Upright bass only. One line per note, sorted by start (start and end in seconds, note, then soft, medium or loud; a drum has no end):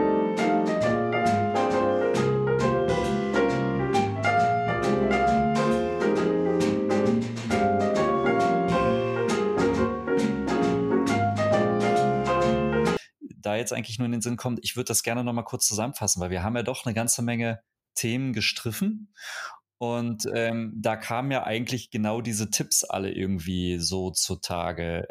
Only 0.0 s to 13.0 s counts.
0.00 0.77 F2 medium
0.80 1.24 A#2 medium
1.25 1.53 G#2 medium
1.54 muted upright bass stroke soft
1.69 2.13 G2 medium
2.14 2.58 C2 medium
2.59 3.03 D#2 medium
3.03 3.47 C#2 medium
3.48 3.76 C2 medium
3.77 muted upright bass stroke soft
3.93 4.37 G#1 medium
4.37 4.81 A#1 medium
4.82 5.25 C2 medium
5.26 5.69 D2 medium
5.70 6.14 E2 medium
6.15 6.59 F2 medium
6.60 7.04 G#2 medium
7.04 7.48 A#2 medium
7.49 7.77 G2 medium
7.79 muted upright bass stroke soft
7.94 8.09 D#2 medium
8.09 8.22 C#2 soft
8.23 8.38 A#1 medium
8.39 8.82 F2 medium
8.83 9.27 A#2 medium
9.28 9.71 G2 medium
9.72 10.16 D#2 medium
10.17 10.44 C#2 medium
10.46 muted upright bass stroke soft
10.61 10.89 A#1 medium
10.90 muted upright bass stroke soft
11.06 11.50 G#1 medium
11.51 11.94 A#1 medium
11.95 12.39 C2 medium
12.40 12.83 D2 medium
12.85 12.97 F2 medium